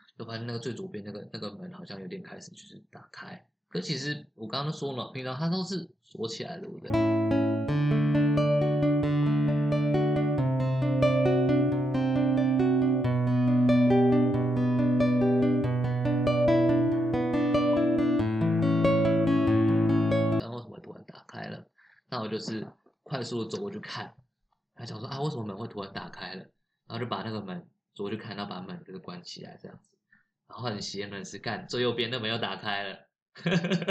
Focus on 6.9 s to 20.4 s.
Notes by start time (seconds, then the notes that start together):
Already playing: A2 C#4
6.94 E4
7.31 C#4
7.68 D3
7.91 A3
8.15 D4
8.37 D5
8.61 F#4
8.83 D4
9.03 D3
9.26 A3
9.48 D4
9.72 D5
9.94 F#4
10.16 D4
10.38 C3
10.60 C4
10.82 D4
11.02 D5
11.26 F#4
11.49 D4
11.72 C3
11.94 C4
12.16 D4
12.37 D5
12.59 F#4
12.82 D4
13.04 B2
13.27 B3
13.48 D4
13.69 D5
13.90 G4
14.12 D4
14.34 B2
14.57 B3
14.79 D4
15.00 D5
15.21 G4
15.42 D4
15.64 B2
15.84 B3
16.05 D4
16.27 D5
16.48 E4
16.69 D4
16.92 B2
17.14 B3
17.34 D4
17.54 D5
17.77 E4
17.99 D4
18.19 A2
18.41 E3
18.62 C#4
18.85 C#5
19.05 E4
19.27 C#4
19.47 A2
19.69 E3
19.89 C#4
20.12 C#5
20.32 E4